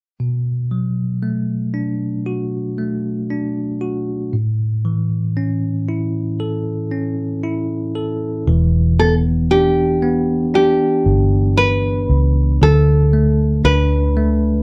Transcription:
0.20 4.30 B2 soft
0.71 2.74 F#3 soft
1.23 2.77 A3 soft
1.74 3.29 D4 soft
2.26 3.80 F#4 soft
2.78 4.30 A3 soft
3.30 4.31 D4 soft
3.81 4.32 F#4 soft
4.33 8.43 A2 soft
4.85 6.88 E3 soft
5.37 6.90 C#4 soft
5.89 7.42 E4 soft
6.40 7.94 A4 soft
6.92 8.43 C#4 soft
7.44 8.44 E4 soft
7.95 8.46 A4 soft
8.47 10.76 E1 medium
8.47 12.57 E3 medium
8.99 10.01 B3 soft
8.99 9.13 A4 medium
9.51 10.53 D4 medium
9.51 10.54 G4 medium
10.03 12.06 B3 medium
10.54 12.57 D4 medium
10.54 11.57 G4 medium
11.06 12.05 G1 medium
11.57 12.62 B4 medium
12.09 12.58 C#2 medium
12.62 13.61 D2 medium
12.62 14.62 D3 medium
12.62 13.64 A4 medium
13.13 14.15 A3 medium
13.64 14.62 D2 medium
13.64 14.62 D4 medium
13.64 14.62 B4 medium
14.17 14.62 A3 medium

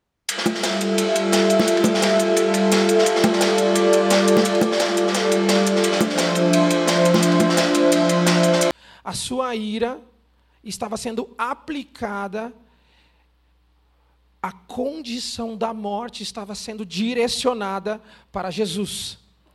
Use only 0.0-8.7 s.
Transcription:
0.29 5.80 G3 medium
0.29 5.80 F4 medium
0.29 5.80 A4 medium
0.29 3.04 E5 medium
0.29 closed hi-hat medium
0.29 ride medium
0.38 snare soft
0.46 closed hi-hat medium
0.46 ride medium
0.46 high bongo medium
0.55 snare soft
0.63 snare loud
0.63 closed hi-hat medium
0.63 ride medium
0.81 closed hi-hat medium
0.81 ride medium
0.98 closed hi-hat medium
0.98 ride medium
1.16 closed hi-hat medium
1.16 ride medium
1.32 snare medium
1.32 closed hi-hat medium
1.32 ride medium
1.50 closed hi-hat medium
1.50 ride medium
1.59 snare medium
1.59 high bongo soft
1.68 closed hi-hat medium
1.68 ride medium
1.77 ride soft
1.84 closed hi-hat medium
1.84 ride medium
1.84 high bongo medium
1.94 snare medium
2.02 snare loud
2.02 closed hi-hat medium
2.02 ride medium
2.19 closed hi-hat medium
2.19 ride medium
2.37 closed hi-hat medium
2.37 ride medium
2.54 closed hi-hat medium
2.54 ride medium
2.72 snare loud
2.72 closed hi-hat medium
2.72 ride medium
2.89 closed hi-hat medium
2.89 ride medium
2.99 snare soft
3.06 5.81 D5 medium
3.06 closed hi-hat medium
3.06 ride medium
3.16 snare soft
3.24 closed hi-hat medium
3.24 ride medium
3.24 high bongo medium
3.33 snare soft
3.41 snare loud
3.41 closed hi-hat medium
3.41 ride medium
3.58 closed hi-hat medium
3.58 ride medium
3.75 closed hi-hat medium
3.75 ride medium
3.93 closed hi-hat medium
3.93 ride medium
4.10 snare loud
4.10 closed hi-hat medium
4.10 ride medium
4.28 closed hi-hat medium
4.28 ride medium
4.37 snare medium
4.37 high bongo soft
4.45 closed hi-hat medium
4.45 ride medium
4.55 ride soft
4.61 closed hi-hat medium
4.61 ride medium
4.61 high bongo medium
4.72 snare soft
4.80 snare loud
4.80 closed hi-hat medium
4.80 ride medium
4.97 closed hi-hat medium
4.97 ride medium
5.07 snare soft
5.14 snare medium
5.14 closed hi-hat medium
5.14 ride medium
5.32 closed hi-hat medium
5.32 ride medium
5.49 snare loud
5.49 closed hi-hat medium
5.49 ride medium
5.67 closed hi-hat medium
5.67 ride medium
5.76 snare soft
5.84 8.71 F3 medium
5.84 8.71 D4 medium
5.84 8.71 C5 medium
5.84 8.71 E5 medium
5.84 closed hi-hat medium
5.84 ride medium
5.92 snare soft
6.01 closed hi-hat medium
6.01 ride medium
6.01 high bongo medium
6.10 snare soft
6.18 snare loud
6.18 closed hi-hat medium
6.18 ride medium
6.35 closed hi-hat medium
6.35 ride medium
6.53 closed hi-hat medium
6.53 ride medium
6.70 closed hi-hat medium
6.70 ride medium
6.88 snare loud
6.88 closed hi-hat medium
6.88 ride medium
7.05 closed hi-hat medium
7.05 ride medium
7.14 snare medium
7.14 high bongo soft
7.23 closed hi-hat medium
7.23 ride medium
7.32 ride soft
7.40 closed hi-hat medium
7.40 ride medium
7.40 high bongo medium
7.49 snare soft
7.57 snare loud
7.57 closed hi-hat medium
7.57 ride medium
7.75 closed hi-hat medium
7.75 ride medium
7.92 closed hi-hat medium
7.92 ride medium
8.09 closed hi-hat medium
8.09 ride medium
8.27 snare loud
8.27 closed hi-hat medium
8.27 ride medium
8.43 closed hi-hat medium
8.43 ride medium
8.53 snare soft
8.61 closed hi-hat medium
8.61 ride medium

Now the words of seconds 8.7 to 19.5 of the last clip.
a sua ira estava sendo aplicada, a condição da morte estava sendo direcionada para Jesus.